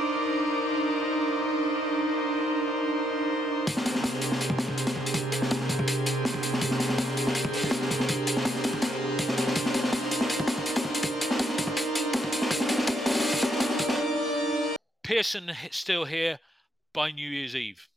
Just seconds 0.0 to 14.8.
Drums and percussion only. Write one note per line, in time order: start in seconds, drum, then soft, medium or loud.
3.67 kick loud
3.67 closed hi-hat medium
3.77 snare soft
3.86 snare medium
3.86 closed hi-hat medium
3.95 snare soft
4.04 snare loud
4.04 closed hi-hat medium
4.13 snare soft
4.22 closed hi-hat medium
4.32 snare medium
4.41 closed hi-hat medium
4.50 kick medium
4.58 snare loud
4.58 closed hi-hat medium
4.68 kick medium
4.78 closed hi-hat medium
4.87 snare loud
4.87 closed hi-hat medium
4.96 kick medium
5.06 closed hi-hat medium
5.14 kick medium
5.14 closed hi-hat medium
5.32 closed hi-hat medium
5.42 snare soft
5.51 snare loud
5.51 closed hi-hat medium
5.61 snare soft
5.69 kick medium
5.69 closed hi-hat medium
5.79 kick medium
5.88 closed hi-hat medium
6.06 closed hi-hat medium
6.25 snare loud
6.25 closed hi-hat medium
6.34 kick medium
6.43 closed hi-hat medium
6.53 snare soft
6.61 kick loud
6.61 closed hi-hat medium
6.71 snare soft
6.80 snare medium
6.80 closed hi-hat medium
6.89 snare soft
6.98 snare loud
6.98 closed hi-hat medium
7.08 snare soft
7.17 closed hi-hat medium
7.27 snare medium
7.35 closed hi-hat medium
7.45 kick loud
7.53 open hi-hat medium
7.63 kick medium
7.71 snare loud
7.71 closed hi-hat medium
7.82 snare medium
7.91 kick medium
7.91 closed hi-hat medium
8.00 snare soft
8.09 kick loud
8.09 closed hi-hat medium
8.27 closed hi-hat medium
8.37 snare soft
8.45 snare loud
8.45 closed hi-hat medium
8.55 snare soft
8.64 snare loud
8.64 closed hi-hat medium
8.73 kick loud
8.82 snare loud
8.82 closed hi-hat medium
9.19 kick medium
9.19 closed hi-hat medium
9.28 snare soft
9.38 snare soft
9.38 closed hi-hat medium
9.47 snare soft
9.56 kick loud
9.56 closed hi-hat medium
9.66 snare soft
9.74 snare medium
9.74 closed hi-hat medium
9.84 snare soft
9.93 snare loud
9.93 closed hi-hat medium
10.03 snare soft
10.11 closed hi-hat medium
10.21 snare medium
10.30 closed hi-hat medium
10.40 kick medium
10.47 snare loud
10.47 closed hi-hat medium
10.58 kick medium
10.66 closed hi-hat medium
10.76 snare loud
10.76 closed hi-hat medium
10.84 kick medium
10.95 closed hi-hat medium
11.03 kick loud
11.03 closed hi-hat medium
11.21 closed hi-hat medium
11.31 snare soft
11.39 snare loud
11.39 closed hi-hat medium
11.49 snare soft
11.58 kick loud
11.58 closed hi-hat medium
11.67 kick loud
11.77 closed hi-hat medium
11.95 closed hi-hat medium
12.13 snare loud
12.13 closed hi-hat medium
12.24 kick medium
12.32 closed hi-hat medium
12.42 snare soft
12.51 kick loud
12.51 closed hi-hat medium
12.60 snare soft
12.69 snare medium
12.69 closed hi-hat medium
12.78 snare soft
12.87 snare loud
12.87 closed hi-hat medium
12.96 snare soft
13.06 snare medium
13.06 closed hi-hat medium
13.10 snare medium
13.10 closed hi-hat medium
13.15 snare loud
13.15 closed hi-hat medium
13.20 snare medium
13.20 closed hi-hat medium
13.24 open hi-hat medium
13.33 kick medium
13.42 snare loud
13.42 closed hi-hat medium
13.52 snare soft
13.60 snare loud
13.60 closed hi-hat medium
13.70 snare medium
13.79 kick medium
13.79 closed hi-hat medium
13.89 snare soft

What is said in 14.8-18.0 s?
Pearson still here by New Year's Eve?